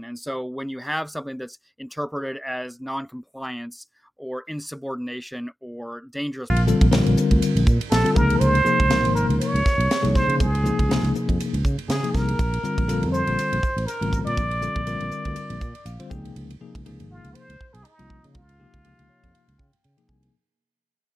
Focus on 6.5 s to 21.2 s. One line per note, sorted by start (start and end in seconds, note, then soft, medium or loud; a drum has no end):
6.50 6.72 A#1 medium
6.50 6.63 F4 medium
6.57 ride medium
6.67 6.85 D3 medium
6.67 6.85 G3 medium
6.67 6.85 C4 medium
6.67 6.85 F4 medium
6.67 6.85 A4 medium
6.67 hi-hat pedal medium
6.81 7.00 A#1 medium
6.81 kick medium
6.81 ride medium
6.91 7.59 D3 medium
6.91 7.59 G3 medium
6.91 7.59 C4 medium
6.91 7.59 F4 medium
6.91 7.59 A#4 medium
6.91 snare medium
6.91 hi-hat pedal medium
6.91 ride medium
7.06 7.14 A#1 medium
7.06 ride medium
7.17 hi-hat pedal medium
7.31 7.39 D2 medium
7.31 kick medium
7.31 ride medium
7.42 hi-hat pedal medium
7.42 ride medium
7.55 7.64 A#1 medium
7.55 ride medium
7.67 7.77 A#2 medium
7.67 kick medium
7.67 hi-hat pedal medium
7.81 ride medium
7.90 8.02 A#1 medium
7.90 8.17 A4 medium
7.90 snare medium
7.90 hi-hat pedal medium
7.90 ride medium
8.04 8.16 D3 medium
8.04 8.16 G3 medium
8.04 8.16 C4 medium
8.04 8.16 F4 medium
8.04 8.16 A4 medium
8.04 ride medium
8.15 8.35 C#2 medium
8.15 8.57 C3 medium
8.15 8.57 F3 medium
8.15 8.57 A#3 medium
8.15 8.57 D#4 medium
8.15 8.56 G#4 medium
8.15 8.41 A#4 medium
8.15 kick medium
8.15 hi-hat pedal medium
8.30 ride medium
8.40 8.60 C#2 medium
8.40 9.14 C5 medium
8.40 hi-hat pedal medium
8.40 ride medium
8.55 ride medium
8.65 8.83 C3 medium
8.65 8.83 F3 medium
8.65 8.83 A#3 medium
8.65 8.83 D#4 medium
8.65 8.83 G#4 medium
8.65 hi-hat pedal medium
8.80 9.05 C#2 medium
8.80 kick medium
8.80 ride medium
8.90 9.58 C3 medium
8.90 9.58 F3 medium
8.90 9.58 A#3 medium
8.90 9.58 D#4 medium
8.90 9.58 A#4 medium
8.90 snare medium
8.90 hi-hat pedal medium
8.90 ride medium
9.05 9.24 G#1 medium
9.05 ride medium
9.15 9.26 A#4 medium
9.15 hi-hat pedal medium
9.29 9.38 C#2 medium
9.29 ride soft
9.40 10.17 C#5 medium
9.40 hi-hat pedal medium
9.40 ride medium
9.54 9.62 C#2 medium
9.54 ride soft
9.66 kick medium
9.66 snare soft
9.66 hi-hat pedal medium
9.78 9.87 C2 medium
9.78 ride medium
9.91 snare medium
9.91 hi-hat pedal medium
9.91 ride medium
10.02 10.23 C2 medium
10.02 10.44 C3 medium
10.02 10.44 F3 medium
10.02 10.44 A#3 medium
10.02 10.44 D#4 medium
10.02 10.44 G#4 medium
10.02 ride medium
10.15 10.42 C5 medium
10.15 kick medium
10.15 snare soft
10.15 hi-hat pedal medium
10.28 10.42 C#3 medium
10.28 ride medium
10.40 10.70 C#2 medium
10.40 11.14 G#4 medium
10.40 kick medium
10.40 hi-hat pedal medium
10.40 ride medium
10.55 ride medium
10.63 10.82 C3 medium
10.63 10.82 F3 medium
10.63 10.82 A#3 medium
10.63 10.82 D#4 medium
10.63 10.82 G#4 medium
10.63 hi-hat pedal medium
10.79 10.98 C#2 medium
10.79 kick medium
10.79 ride medium
10.89 11.57 C3 medium
10.89 11.57 F3 medium
10.89 11.57 A#3 medium
10.89 11.57 D#4 medium
10.89 11.57 G#4 medium
10.89 snare medium
10.89 hi-hat pedal medium
10.89 ride medium
11.03 11.12 C#2 medium
11.03 ride soft
11.15 hi-hat pedal medium
11.29 11.37 F2 medium
11.29 kick medium
11.29 ride medium
11.40 hi-hat pedal medium
11.40 ride medium
11.54 11.62 C#2 medium
11.54 ride medium
11.65 11.75 C#3 medium
11.65 kick medium
11.65 hi-hat pedal medium
11.78 muted fretless electric bass stroke soft
11.78 ride medium
11.89 11.99 C#3 medium
11.89 12.16 G#4 medium
11.89 snare medium
11.89 hi-hat pedal medium
11.89 ride medium
12.03 12.39 C3 medium
12.03 12.39 F3 medium
12.03 12.39 A#3 medium
12.03 12.39 D#4 medium
12.03 12.39 G#4 medium
12.03 ride medium
12.15 12.33 C2 medium
12.15 13.11 A#4 medium
12.15 kick medium
12.15 snare soft
12.15 hi-hat pedal medium
12.29 ride medium
12.39 12.58 A#1 medium
12.39 kick medium
12.39 hi-hat pedal medium
12.39 ride medium
12.54 ride medium
12.63 12.81 D3 medium
12.63 12.81 G3 medium
12.63 12.81 C4 medium
12.63 12.81 F4 medium
12.63 12.81 A#4 medium
12.63 muted fretless electric bass stroke soft
12.63 hi-hat pedal medium
12.78 13.04 A#1 medium
12.78 kick medium
12.78 ride medium
12.88 13.56 D3 medium
12.88 13.56 G3 medium
12.88 13.56 C4 medium
12.88 13.56 F4 medium
12.88 13.56 A4 medium
12.88 hi-hat pedal medium
12.88 ride medium
13.03 13.22 F2 medium
13.03 ride medium
13.12 13.88 C5 medium
13.12 hi-hat pedal medium
13.27 13.36 A#1 medium
13.27 ride soft
13.39 hi-hat pedal medium
13.39 ride medium
13.53 13.61 A#1 medium
13.53 ride medium
13.63 muted fretless electric bass stroke soft
13.63 kick medium
13.63 hi-hat pedal medium
13.77 13.85 A1 medium
13.77 ride medium
13.86 14.24 A#4 medium
13.86 hi-hat pedal medium
13.86 ride medium
14.01 14.20 A1 medium
14.01 14.42 D3 medium
14.01 14.42 G3 soft
14.01 14.42 C4 medium
14.01 14.42 F4 medium
14.01 14.42 A#4 medium
14.01 ride soft
14.13 kick medium
14.13 hi-hat pedal medium
14.25 14.39 A#2 medium
14.25 16.06 D5 medium
14.25 ride soft
14.37 14.67 A#1 medium
14.37 kick medium
14.37 hi-hat pedal medium
14.37 ride medium
14.51 ride soft
14.62 14.79 D3 medium
14.62 14.80 G3 medium
14.62 14.80 C4 medium
14.62 14.80 F4 medium
14.62 14.80 A4 medium
14.62 hi-hat pedal medium
14.76 14.95 A#1 medium
14.76 kick medium
14.76 ride soft
14.87 15.54 D3 medium
14.87 15.55 G3 medium
14.87 15.55 C4 medium
14.87 15.55 F4 medium
14.87 15.55 A#4 medium
14.87 hi-hat pedal medium
14.87 ride medium
15.00 15.09 A#1 medium
15.00 ride soft
15.11 hi-hat pedal medium
15.25 15.34 D2 medium
15.25 kick medium
15.25 ride soft
15.36 hi-hat pedal medium
15.36 ride medium
15.50 15.59 A#1 medium
15.50 ride medium
15.61 15.72 A#2 medium
15.61 15.84 D5 medium
15.61 kick medium
15.61 hi-hat pedal medium
15.75 ride soft
15.86 15.97 A#1 medium
15.86 16.09 F5 medium
15.86 hi-hat pedal medium
15.86 ride medium
15.99 16.11 D3 medium
15.99 16.11 G3 medium
15.99 16.11 C4 medium
15.99 16.11 F4 medium
15.99 16.11 C5 medium
15.99 ride medium
16.10 16.30 C#2 medium
16.10 16.52 C3 medium
16.10 16.52 F3 medium
16.10 16.52 A#3 medium
16.10 16.52 D#4 medium
16.10 16.52 G#4 medium
16.10 16.34 G5 medium
16.10 kick medium
16.10 hi-hat pedal medium
16.25 ride soft
16.36 16.55 C#2 medium
16.36 ride medium
16.50 ride medium
16.61 16.79 C3 medium
16.61 16.78 F3 medium
16.61 16.79 A#3 medium
16.61 16.79 D#4 medium
16.61 16.79 G#4 medium
16.61 muted fretless electric bass stroke soft
16.75 17.02 C#2 medium
16.75 kick medium
16.75 ride medium
16.86 17.53 C3 medium
16.86 17.54 F3 medium
16.86 17.53 A#3 medium
16.86 17.53 D#4 medium
16.86 17.53 G#4 medium
16.86 ride medium
17.00 17.19 G#1 medium
17.00 ride soft
17.11 17.36 F4 medium
17.24 17.33 C#2 medium
17.24 ride soft
17.35 17.75 C5 medium
17.35 ride medium
17.49 17.58 C#2 medium
17.49 ride medium
17.61 muted fretless electric bass stroke soft
17.61 kick medium
17.73 17.82 C2 medium
17.73 17.86 G#4 medium
17.73 ride medium
17.84 18.33 D#4 medium
17.84 ride medium
17.99 18.18 C2 medium
17.99 18.40 C3 medium
17.99 18.40 F3 soft
17.99 18.40 A#3 soft
17.99 18.40 D#4 medium
17.99 18.40 F4 medium
17.99 ride soft
18.10 kick medium
18.24 18.37 C#3 medium
18.24 ride soft
18.34 18.65 C#2 medium
18.34 19.80 F4 medium
18.34 kick medium
18.34 ride medium
18.49 ride soft
18.59 18.77 C3 medium
18.59 18.77 F3 medium
18.59 18.77 A#3 soft
18.59 18.77 D#4 medium
18.59 18.77 G4 medium
18.74 18.93 C#2 medium
18.74 kick medium
18.74 ride soft
18.85 19.53 C3 medium
18.85 19.53 F3 medium
18.85 19.53 A#3 soft
18.85 19.53 D#4 soft
18.85 19.53 G4 medium
18.85 ride medium
18.99 19.07 C#2 medium
18.99 ride soft
19.09 19.33 C#5 medium
19.24 19.32 F2 medium
19.24 kick medium
19.24 ride soft
19.34 19.57 F5 medium
19.34 ride medium
19.48 19.57 C#2 medium
19.48 ride medium
19.58 19.70 C#3 medium
19.58 19.82 G5 medium
19.58 kick medium
19.73 muted fretless electric bass stroke soft
19.73 ride soft
19.84 19.95 C#3 medium
19.84 20.07 G5 soft
19.84 ride medium
19.97 20.34 C3 medium
19.97 20.34 F3 medium
19.97 20.34 A#3 medium
19.97 20.34 D#4 medium
19.97 20.34 G#4 medium
19.97 ride soft
20.08 20.28 C2 medium
20.08 20.32 G#5 medium
20.08 kick medium
20.23 ride soft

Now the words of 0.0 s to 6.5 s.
And so when you have something that's interpreted as non-compliance or insubordination or dangerous